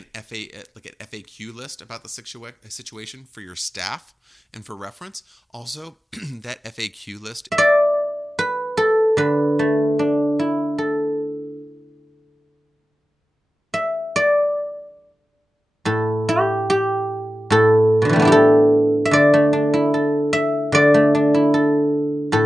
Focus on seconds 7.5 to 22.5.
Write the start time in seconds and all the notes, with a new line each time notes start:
7.52 E5
7.58 D5
8.39 B4
8.77 A4
9.17 D3 B4
9.59 A3
9.81 C5
9.99 D4
10.13 C#5
10.39 E4
10.45 D5
10.78 A4
13.74 E5
14.16 D5
15.85 A2 A4
16.29 G4
16.70 G4
17.50 A2 A4
18.02 B2 D3
18.09 E3 G3
18.16 A3 B3
18.22 D4 E4
18.27 G4
18.32 A4
19.05 E5
19.11 D3 D5
19.34 A3
19.53 D4
19.74 E4
19.94 A4
20.33 E5
20.72 D3 D5
20.94 A3
21.15 D4
21.34 E4
21.54 A4
22.32 A2 A4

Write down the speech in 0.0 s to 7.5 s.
an FA like an FAQ list about the situa- situation for your staff and for reference. Also, that FAQ list